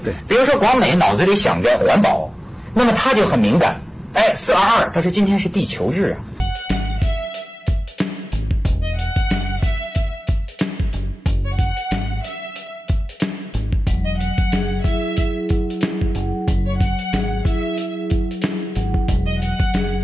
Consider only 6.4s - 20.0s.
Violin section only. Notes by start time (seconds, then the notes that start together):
Already playing: F#5
7.03 E5
8.83 D#5
8.98 F#5
9.63 E5
11.45 C#5
11.56 F#5
12.23 E5
14.04 D#5
14.19 F#5
14.84 E5
16.66 C#5
16.78 F#5
17.46 E5
19.26 D#5
19.41 F#5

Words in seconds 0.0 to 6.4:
对比如说广美脑子里想着环保，那么他就很敏感。哎，四二二，他说今天是地球日啊。